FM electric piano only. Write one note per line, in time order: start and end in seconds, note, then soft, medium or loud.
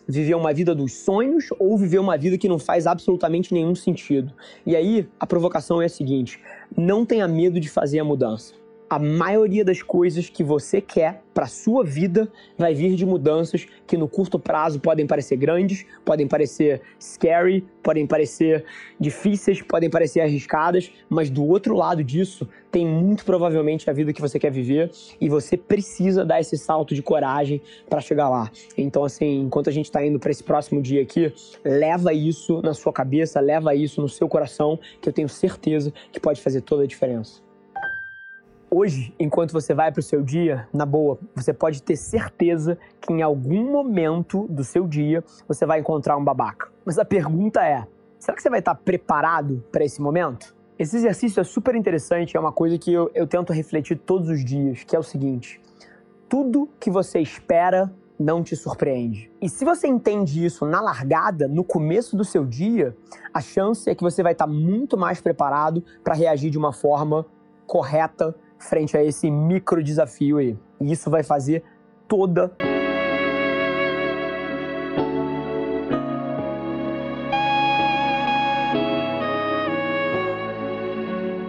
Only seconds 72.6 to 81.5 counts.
72.60 72.62 D3 medium
72.60 74.21 D3 medium
72.60 74.21 C#4 medium
72.60 75.93 D4 medium
72.60 75.92 E4 medium
72.60 72.64 F#4 medium
72.60 74.22 F#4 medium
72.60 75.93 E5 medium
72.65 74.22 G#4 medium
74.96 75.91 D3 medium
74.96 75.91 C#4 medium
74.96 75.92 F#4 medium
74.96 75.92 A4 loud
75.90 77.49 C#3 loud
75.90 77.49 B3 medium
75.90 77.50 E4 medium
75.90 77.50 D#5 loud
78.71 79.91 C#3 medium
78.71 79.91 B3 medium
78.71 78.79 D#4 medium
78.71 79.92 G#4 medium
78.80 79.95 E4 medium
80.12 81.48 A2 medium
80.12 81.48 A3 medium
80.12 81.48 F#4 medium
80.12 81.48 C#5 medium